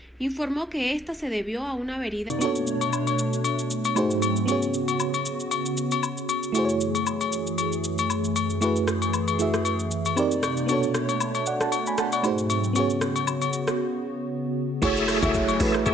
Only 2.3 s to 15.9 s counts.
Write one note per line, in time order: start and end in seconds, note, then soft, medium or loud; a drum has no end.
2.30 2.41 C3 medium
2.30 2.41 A#3 medium
2.30 2.41 C4 medium
2.30 2.41 D#4 medium
2.30 2.42 G4 medium
2.30 2.42 A#4 medium
2.30 2.41 D5 medium
2.30 2.42 D5 medium
2.30 downlifter medium
2.39 3.95 B2 medium
2.39 3.95 A3 medium
2.39 3.92 B3 medium
2.39 3.93 D4 medium
2.39 3.95 D4 medium
2.39 3.94 F#4 medium
2.39 3.95 C#5 medium
2.39 high agogo medium
2.39 shaker medium
2.44 3.94 A4 medium
2.44 3.95 C#5 medium
2.55 shaker soft
2.67 shaker medium
2.81 high agogo medium
2.81 shaker medium
2.93 low woodblock medium
2.93 shaker medium
3.07 high agogo medium
3.07 shaker soft
3.19 shaker medium
3.33 shaker soft
3.44 high agogo medium
3.44 shaker medium
3.59 shaker medium
3.70 shaker loud
3.85 high agogo medium
3.85 shaker medium
3.95 4.48 G#2 medium
3.95 4.48 F#3 medium
3.95 4.48 A3 medium
3.95 4.48 C4 medium
3.95 4.48 D#4 medium
3.95 4.48 F#4 medium
3.95 4.49 G#4 medium
3.95 4.49 C5 medium
3.95 low woodblock medium
3.95 shaker medium
4.11 shaker soft
4.22 high agogo medium
4.22 shaker medium
4.36 shaker soft
4.46 6.53 C#3 medium
4.46 6.50 B3 medium
4.46 6.53 B3 medium
4.46 6.51 C#4 medium
4.46 6.53 F#4 medium
4.46 6.51 F#4 medium
4.46 high agogo medium
4.46 shaker medium
4.50 6.52 G#4 medium
4.50 6.53 C#5 medium
4.62 shaker soft
4.74 shaker medium
4.88 high agogo medium
4.88 shaker soft
5.00 low woodblock medium
5.00 shaker medium
5.14 high agogo medium
5.14 shaker soft
5.26 shaker medium
5.40 shaker soft
5.51 high agogo medium
5.51 shaker medium
5.66 shaker medium
5.77 shaker loud
5.91 high agogo medium
5.91 shaker medium
6.03 low woodblock medium
6.03 shaker medium
6.17 shaker soft
6.29 high agogo medium
6.29 shaker medium
6.43 shaker soft
6.52 10.13 F#2 medium
6.52 10.13 E3 medium
6.52 8.57 A3 medium
6.52 10.13 A3 medium
6.52 8.57 E4 medium
6.52 8.58 F#4 medium
6.52 8.60 G#4 medium
6.52 high agogo medium
6.52 shaker medium
6.57 8.59 G#4 medium
6.57 6.64 C5 medium
6.65 8.63 C#5 medium
6.69 shaker soft
6.81 shaker medium
6.95 high agogo medium
6.95 shaker soft
7.07 low woodblock medium
7.07 shaker medium
7.21 high agogo medium
7.21 shaker soft
7.32 shaker medium
7.47 shaker soft
7.58 high agogo medium
7.58 shaker medium
7.72 shaker medium
7.84 shaker loud
7.98 high agogo medium
7.98 shaker medium
8.10 low woodblock medium
8.10 shaker medium
8.24 shaker soft
8.36 high agogo medium
8.36 shaker medium
8.50 shaker soft
8.61 9.37 A3 medium
8.61 9.38 E4 medium
8.61 9.39 F#4 medium
8.61 10.15 G#4 medium
8.61 9.40 G#4 medium
8.61 9.41 B4 medium
8.61 high agogo medium
8.61 shaker medium
8.76 shaker soft
8.88 cross-stick medium
8.88 shaker medium
9.02 high agogo medium
9.02 shaker medium
9.13 low woodblock medium
9.13 shaker medium
9.28 high agogo medium
9.28 shaker soft
9.39 10.17 A3 medium
9.39 10.17 E4 soft
9.39 10.17 F#4 soft
9.39 10.18 G#4 medium
9.39 10.18 E5 medium
9.39 shaker medium
9.54 cross-stick medium
9.54 shaker soft
9.65 high agogo medium
9.65 shaker medium
9.80 shaker medium
9.91 shaker loud
10.05 high agogo medium
10.05 shaker medium
10.16 10.68 C3 medium
10.16 10.68 A#3 medium
10.16 10.68 C4 medium
10.16 10.69 D#4 medium
10.16 10.68 D#4 medium
10.16 10.69 G4 medium
10.16 10.69 A#4 medium
10.16 10.68 D5 medium
10.16 10.70 D5 medium
10.16 low woodblock medium
10.16 shaker medium
10.31 shaker medium
10.43 cross-stick medium
10.43 high agogo medium
10.43 shaker medium
10.57 shaker soft
10.66 12.22 B2 medium
10.66 12.22 A3 medium
10.66 12.20 B3 medium
10.66 12.20 D4 medium
10.66 12.22 D4 medium
10.66 12.21 F#4 medium
10.66 12.22 C#5 medium
10.66 high agogo medium
10.66 shaker medium
10.71 12.22 A4 medium
10.71 11.47 C#5 medium
10.83 shaker soft
10.94 cross-stick medium
10.94 shaker medium
11.09 high agogo medium
11.09 shaker soft
11.20 low woodblock medium
11.20 shaker medium
11.35 high agogo medium
11.35 shaker soft
11.46 11.61 D5 medium
11.46 11.60 F#5 medium
11.46 shaker medium
11.61 11.86 F#5 medium
11.61 11.86 A5 medium
11.61 cross-stick medium
11.61 shaker soft
11.72 high agogo medium
11.72 shaker medium
11.86 11.98 G#5 medium
11.86 11.98 B5 medium
11.86 shaker medium
11.98 12.12 F#5 medium
11.98 12.12 A5 medium
11.98 cross-stick loud
11.98 shaker loud
12.12 12.38 D5 medium
12.12 12.37 F#5 medium
12.12 high agogo medium
12.12 shaker medium
12.23 12.75 G#2 medium
12.23 12.75 F#3 medium
12.23 12.75 A3 medium
12.23 12.75 C4 medium
12.23 12.76 D#4 medium
12.23 12.75 F#4 medium
12.23 12.76 G#4 medium
12.23 12.77 C5 medium
12.23 low woodblock medium
12.23 shaker medium
12.38 shaker medium
12.50 high agogo medium
12.50 shaker medium
12.64 shaker soft
12.73 14.80 C#3 medium
12.73 14.77 B3 medium
12.73 14.80 B3 medium
12.73 14.78 C#4 medium
12.73 14.80 F#4 medium
12.73 14.79 F#4 medium
12.73 high agogo medium
12.73 shaker medium
12.78 14.80 G#4 medium
12.78 14.81 C#5 medium
12.90 shaker soft
13.01 cross-stick medium
13.01 shaker medium
13.16 high agogo medium
13.16 shaker soft
13.27 low woodblock medium
13.27 shaker medium
13.42 high agogo medium
13.42 shaker soft
13.53 shaker medium
13.68 cross-stick medium
13.68 shaker soft
14.82 15.20 F#1 medium
14.82 15.93 F#3 medium
14.82 15.14 A3 loud
14.82 15.93 A3 medium
14.82 15.14 E4 loud
14.82 15.93 E4 medium
14.82 15.14 F#4 loud
14.82 15.19 G#4 medium
14.82 15.15 G#4 loud
14.82 15.19 A4 medium
14.82 15.15 C#5 loud
14.82 15.19 E5 loud
14.82 15.93 G#5 medium
14.82 kick loud
14.82 downlifter medium
14.82 high agogo medium
14.82 shaker medium
14.97 shaker soft
15.08 cross-stick medium
15.08 open hi-hat soft
15.08 shaker medium
15.22 15.58 F#1 loud
15.22 15.53 A3 medium
15.22 15.53 E4 medium
15.22 15.54 F#4 medium
15.22 15.35 G#4 medium
15.22 15.54 G#4 medium
15.22 15.35 A4 medium
15.22 15.35 E5 medium
15.22 15.54 E5 medium
15.22 kick loud
15.22 high agogo medium
15.22 shaker medium
15.34 kick loud
15.34 shaker medium
15.48 high agogo medium
15.48 shaker medium
15.59 15.85 A1 medium
15.59 15.93 A3 medium
15.59 15.93 E4 medium
15.59 15.93 F#4 medium
15.59 15.75 G#4 medium
15.59 15.93 G#4 medium
15.59 15.75 A4 medium
15.59 15.93 B4 medium
15.59 15.75 E5 medium
15.59 open hi-hat soft
15.59 shaker medium
15.74 cross-stick medium
15.74 shaker soft
15.86 15.93 C#2 medium
15.86 15.93 G#4 medium
15.86 15.93 A4 medium
15.86 15.93 E5 loud
15.86 kick loud
15.86 high agogo medium
15.86 shaker medium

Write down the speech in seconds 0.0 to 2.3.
informó que esta se debió a una